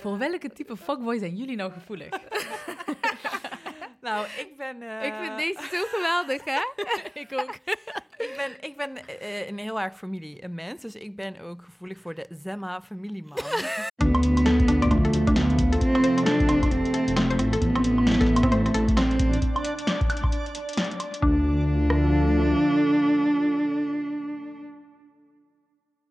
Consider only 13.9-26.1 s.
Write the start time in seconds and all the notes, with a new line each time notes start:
14.01 D2 D3 B3 D4, kick, closed hi-hat
14.15 closed hi-hat, high woodblock
14.22 F4, closed hi-hat
14.32 F3 A3
14.37 closed hi-hat, high woodblock
14.46 A4, snare, closed hi-hat
14.60 kick, closed hi-hat
14.68 D2 D4, closed hi-hat
14.82 A4 D5, kick, closed hi-hat, high woodblock
14.87 kick
14.91 A3 D4, kick, closed hi-hat, high woodblock
14.98 kick
15.05 A4, closed hi-hat
15.13 D2, closed hi-hat
15.27 D4, kick, closed hi-hat
15.36 B3, snare, closed hi-hat
15.50 closed hi-hat
15.58 kick, closed hi-hat
15.72 A4, closed hi-hat
15.81 C3 C4, kick, closed hi-hat
15.95 C4, closed hi-hat, high woodblock
16.04 C5, closed hi-hat
16.18 C4, closed hi-hat
16.26 D4 A4, snare, closed hi-hat
16.40 kick, closed hi-hat
16.49 F1 C4, closed hi-hat, high woodblock
16.63 D4, kick, closed hi-hat, high woodblock
16.71 F1 C4, closed hi-hat
16.85 closed hi-hat
16.94 A4, closed hi-hat
17.08 F1, closed hi-hat
17.16 A3 C4, snare, closed hi-hat
17.30 C5, closed hi-hat
17.39 A1 C4, closed hi-hat
17.53 A4, closed hi-hat
17.61 A1 B3 D4 D5, kick, closed hi-hat
17.71 E3
17.75 C4 E4, closed hi-hat, high woodblock
17.84 closed hi-hat
17.98 high woodblock
18.07 snare, closed hi-hat
18.11 snare
18.14 snare
18.21 A4, kick, snare, closed hi-hat
18.26 A1, snare
18.36 closed hi-hat, high woodblock
18.43 C4, kick, closed hi-hat, high woodblock
18.52 A3 C5, closed hi-hat, high woodblock
18.66 C4, closed hi-hat
18.74 A1 A4, closed hi-hat
18.88 kick, closed hi-hat
18.97 C4, snare, closed hi-hat
19.11 closed hi-hat
19.19 kick, closed hi-hat
19.33 closed hi-hat
19.42 kick, closed hi-hat
19.56 closed hi-hat, high woodblock
19.65 closed hi-hat
19.79 closed hi-hat
19.87 snare, closed hi-hat
20.01 kick, closed hi-hat
20.10 closed hi-hat, high woodblock
20.17 closed hi-hat
20.24 kick, high woodblock
20.32 closed hi-hat
20.46 closed hi-hat
20.55 closed hi-hat
20.69 closed hi-hat
20.73 closed hi-hat
20.77 snare, closed hi-hat
20.84 closed hi-hat
20.91 closed hi-hat
21.00 closed hi-hat, high woodblock
21.14 closed hi-hat
21.22 D2 D3 D4, kick
21.31 F3
21.38 A3
21.43 F4
21.51 A4
21.90 cross-stick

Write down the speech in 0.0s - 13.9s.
voor welke type fuckboy zijn jullie nou gevoelig? Nou, ik ben... eh, Ik vind deze zo geweldig, hè? ik ook. Ik ben, ik ben eh, een heel erg familie een mens, dus ik ben ook gevoelig voor de Zemma familieman.